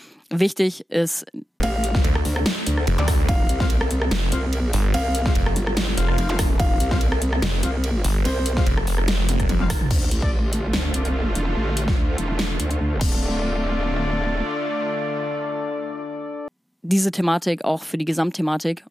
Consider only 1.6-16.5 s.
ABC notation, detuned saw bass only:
X:1
M:4/4
L:1/16
Q:"Swing 16ths" 1/4=145
K:Dm
V:1 name="Detuned saw bass" clef=bass
z4 D,,2 z6 F,,, D,,3 | z8 F,,,2 z4 G,,,2 | z4 F,,,2 z4 F,,,2 z4 | z8 F,,,2 z4 G,,,2 |
z4 F,,,2 F,,,8 z2 | z16 | z16 | z16 |
z16 |]